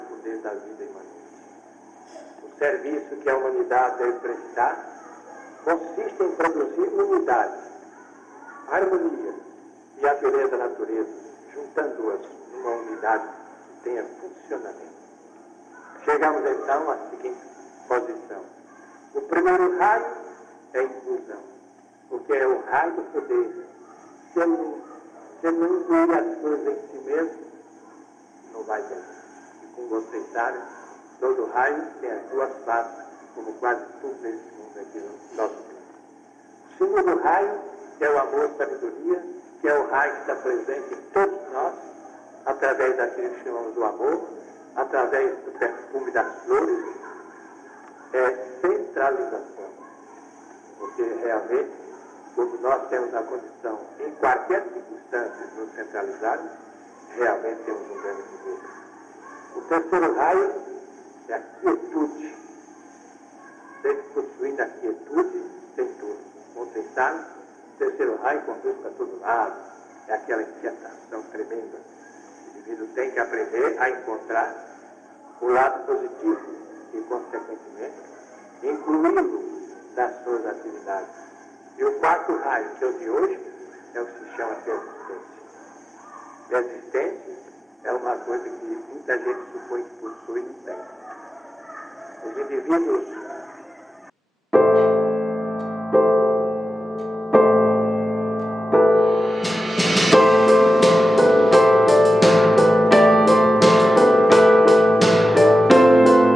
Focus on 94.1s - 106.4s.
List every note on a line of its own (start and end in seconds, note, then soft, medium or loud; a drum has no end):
94.53 97.30 A1 medium
94.53 97.30 A2 medium
94.53 95.56 E4 medium
94.53 95.56 G4 medium
94.53 95.56 A4 medium
94.53 95.57 C5 medium
95.92 96.95 E4 medium
95.92 96.95 G4 medium
95.92 96.96 A4 soft
95.92 96.96 C5 medium
97.33 100.09 A1 medium
97.33 100.09 A2 medium
97.33 98.35 E4 medium
97.33 98.36 G4 medium
97.33 98.36 A4 medium
97.33 98.36 C5 medium
98.72 99.75 E4 medium
98.72 99.75 G4 medium
98.72 99.75 A4 medium
98.72 99.76 B4 medium
98.72 reverse cymbal medium
99.43 snare soft
99.78 snare medium
99.95 snare medium
100.12 100.42 A1 medium
100.12 101.14 A2 medium
100.12 100.38 E4 medium
100.12 100.38 G4 medium
100.12 100.39 A4 medium
100.12 100.39 C5 loud
100.12 kick medium
100.12 crash medium
100.12 downlifter medium
100.47 100.73 E4 medium
100.47 100.73 G4 medium
100.47 100.73 A4 medium
100.47 100.74 C5 medium
100.47 closed hi-hat medium
100.65 100.80 A1 medium
100.82 101.11 A1 loud
100.82 101.08 E4 medium
100.82 101.08 G4 medium
100.82 101.08 A4 medium
100.82 101.09 C5 medium
100.82 kick loud
100.82 snare medium
100.82 clap medium
100.82 closed hi-hat medium
101.16 101.46 G1 medium
101.16 101.43 E4 medium
101.16 101.43 G4 medium
101.16 101.43 A4 medium
101.16 101.44 B4 medium
101.16 closed hi-hat soft
101.51 101.81 A1 loud
101.51 101.77 E4 medium
101.51 101.78 G4 medium
101.51 101.78 A4 medium
101.51 101.78 C5 medium
101.51 kick medium
101.51 closed hi-hat medium
101.86 102.16 A1 medium
101.86 102.12 E4 medium
101.86 102.13 G4 medium
101.86 102.13 A4 medium
101.86 102.13 D5 medium
101.86 closed hi-hat medium
102.05 closed hi-hat soft
102.21 102.51 A1 loud
102.21 102.47 E4 medium
102.21 102.48 G4 medium
102.21 102.48 A4 medium
102.21 102.48 C5 medium
102.21 kick loud
102.21 snare medium
102.21 clap medium
102.21 closed hi-hat medium
102.56 102.86 A1 medium
102.56 102.82 E4 medium
102.56 102.82 G4 medium
102.56 102.83 A4 medium
102.56 102.83 B4 medium
102.56 closed hi-hat medium
102.91 103.21 A1 medium
102.91 103.93 A2 medium
102.91 103.17 E4 medium
102.91 103.17 G4 medium
102.91 103.18 A4 medium
102.91 103.18 D5 loud
102.91 kick medium
102.91 closed hi-hat medium
103.26 103.52 E4 medium
103.26 103.52 G4 medium
103.26 103.52 A4 medium
103.26 103.53 C5 medium
103.26 closed hi-hat medium
103.45 103.59 A1 medium
103.61 103.91 A1 loud
103.61 103.87 E4 medium
103.61 103.87 G4 medium
103.61 103.87 A4 medium
103.61 103.88 C5 medium
103.61 kick medium
103.61 snare loud
103.61 clap medium
103.61 closed hi-hat medium
103.79 closed hi-hat soft
103.95 104.25 G1 medium
103.95 104.21 E4 medium
103.95 104.22 G4 medium
103.95 104.22 A4 medium
103.95 104.22 B4 medium
103.95 closed hi-hat medium
104.30 104.60 A1 loud
104.30 104.56 E4 medium
104.30 104.57 G4 medium
104.30 104.57 A4 medium
104.30 104.57 B4 medium
104.30 kick medium
104.30 closed hi-hat medium
104.65 104.95 A1 loud
104.65 104.91 E4 medium
104.65 104.91 G4 medium
104.65 104.92 A4 medium
104.65 104.92 B4 medium
104.65 closed hi-hat medium
105.00 105.30 A1 medium
105.00 105.26 E4 medium
105.00 105.26 G4 medium
105.00 105.27 A4 medium
105.00 105.27 B4 medium
105.00 kick medium
105.00 snare medium
105.00 clap medium
105.00 closed hi-hat medium
105.34 105.65 A1 medium
105.34 105.61 E4 medium
105.34 105.61 G4 medium
105.34 105.61 A4 medium
105.34 105.62 D5 medium
105.34 closed hi-hat medium
105.70 106.00 A1 loud
105.70 106.35 A2 medium
105.70 105.96 C4 loud
105.70 105.96 F4 loud
105.70 105.96 A4 medium
105.70 105.97 C5 loud
105.70 kick medium
105.70 closed hi-hat medium
106.04 106.30 C4 medium
106.04 106.31 F4 medium
106.04 106.31 A4 medium
106.04 106.31 B4 medium
106.04 closed hi-hat medium
106.23 106.35 A1 medium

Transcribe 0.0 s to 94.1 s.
poder da vida imanente. O serviço que a humanidade deve prestar consiste em produzir unidade, harmonia e a beleza da natureza, juntando-as numa unidade tenha funcionamento. Chegamos então à seguinte posição. O primeiro raio é a inclusão, porque é o raio do poder. Se você não incluir as coisas em si mesmo, não vai bem. E como vocês sabem, todo raio tem as duas faces, como quase tudo nesse mundo aqui no nosso mundo. O segundo raio, é o amor e sabedoria, que é o raio que está presente em todos nós, através daquilo que chamamos do amor, através do perfume das flores, é centralização. Porque realmente quando nós temos a condição, em qualquer circunstância, de nos centralizarmos, realmente temos um grande poder. O terceiro raio é a quietude, possuindo a quietude, tem tudo. Vocês sabem, o terceiro raio conduz para todo lado. É aquela inquietação tremenda. Indivíduo tem que aprender a encontrar o lado positivo e, consequentemente, incluí-lo nas suas atividades. E o quarto raio, que é o de hoje, é o que se chama persistência. Persistência é uma coisa que muita gente supõe que possui e não tem. Os indivíduos,